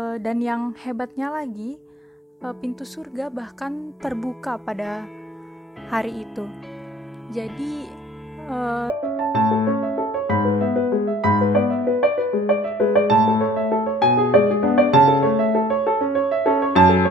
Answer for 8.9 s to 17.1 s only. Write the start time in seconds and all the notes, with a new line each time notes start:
Already playing: D5
9.03 C#4 E5
9.19 A5
9.34 A2 A5
9.51 A4
9.67 C#4 C#5
9.83 E5
9.98 A4
10.14 C#5
10.29 G#2 B5
10.45 B4
10.61 B3 E5
10.76 B4
10.92 G#3
11.07 E5
11.24 G#2 B5
11.41 B4
11.55 B3 D5
11.70 E5
11.87 B4
12.03 D5
12.18 B4
12.33 G#3
12.49 D5
12.64 E5
12.80 G#3 B4
12.95 D5
13.10 A2 A5
13.28 A4
13.40 A3 C#5
13.56 E5
13.72 A4
13.86 C#5
14.01 B2 G#5
14.17 G#4
14.34 G#3 D5
14.50 G#4
14.63 B3 D4
14.78 D5
14.93 C#3 A5
15.08 A4
15.22 A3 C#5
15.39 E5
15.55 A4
15.70 C#5
15.87 A4
16.01 C#4
16.15 C#5
16.31 E5
16.46 C#4 A4
16.62 C#5
16.75 F#2 A5
16.89 A4
17.05 A3 C#5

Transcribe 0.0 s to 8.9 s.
dan yang hebatnya lagi, e, pintu surga bahkan terbuka pada hari itu. Jadi uh,